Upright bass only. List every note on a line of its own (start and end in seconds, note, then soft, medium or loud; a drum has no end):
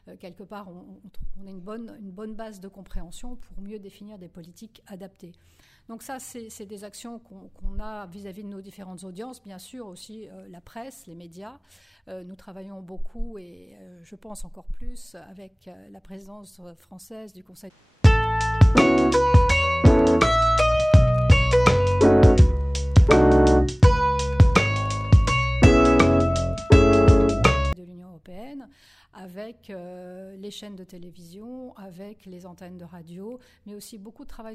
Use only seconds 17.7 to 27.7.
18.05 18.73 A1 medium
18.77 19.46 C#2 medium
19.49 20.18 E2 medium
20.21 20.76 A#1 medium
20.79 muted upright bass stroke soft
20.94 21.67 B1 medium
21.66 22.35 F#1 medium
22.39 23.07 C#2 medium
23.11 23.65 C2 medium
23.68 muted upright bass stroke soft
23.83 24.52 C#2 medium
24.55 25.24 G#1 medium
25.28 25.96 B1 medium
26.00 26.54 F1 medium
26.57 muted upright bass stroke soft
26.72 27.45 F#1 medium
27.45 27.73 C#2 medium